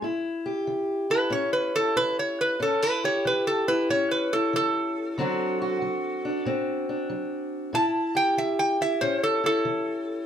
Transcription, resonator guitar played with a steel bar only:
1.11 B4
1.32 C#5
1.53 B4
1.76 A4
1.97 B4
2.19 C#5
2.41 B4
2.62 A4
2.83 B4
3.05 C#5
3.27 B4
3.47 A4
3.68 B4
3.90 C#5
4.11 B4
4.33 A4
4.56 A4
7.75 A5
8.17 G5
8.38 E5
8.59 G5
8.82 E5
9.01 C5
9.23 A4
9.46 A4

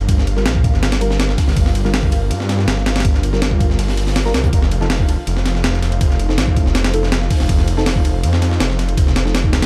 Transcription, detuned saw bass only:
Already playing: G1
0.46 A#1
0.74 G1
1.48 G1
2.31 G2
2.68 G1
4.35 C2
4.53 F1
5.27 F1
5.83 F1
6.38 A1
6.66 F1
7.40 F1
8.24 F2
8.60 F1

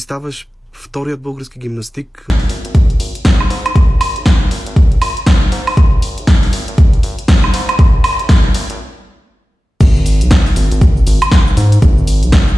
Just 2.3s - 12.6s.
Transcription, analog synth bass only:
2.49 G#1
2.65 G#1
3.00 G#1
3.50 G#2
3.76 G#1
4.16 B1
4.51 G#1
4.67 G#1
5.02 G#1
5.52 G#2
5.77 G#1
6.18 B1
6.53 G#1
6.68 G#1
7.03 G#1
7.54 G#2
7.79 G#1
8.19 B1
8.55 G#1
8.70 G#1
9.81 G#1
10.21 B1
10.56 G#1
10.71 G#1
11.07 G#1
11.57 G#2
11.82 G#1
12.23 B1

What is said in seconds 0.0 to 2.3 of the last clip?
ставаш вторият български гимнастик,